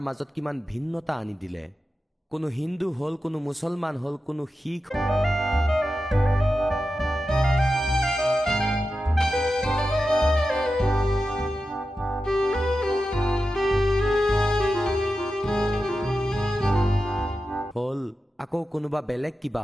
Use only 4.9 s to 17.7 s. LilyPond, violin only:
\new Staff \with { instrumentName = "Violin" } { \time 2/4 \tempo 4 = 103 r2 | r2 | ees''8 g''4. | f''8 r8. g''8. |
c''16 d''16 ees''16 ees''8 d''32 ees''32 d''16 b'16 | g'4. r8 | r8 g'8 b'8 g'8 | f'8. g'8. aes'8~ |
aes'4 g'4 | aes'8 g'32 g'16. g'8 aes'8 | g'16 f'4 r8. | }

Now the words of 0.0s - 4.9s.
মাজত কিমান ভিন্নতা আনি দিলে। কোনো হিন্দু হ'ল কোনো মুছলমান হ'ল কোনো শিখ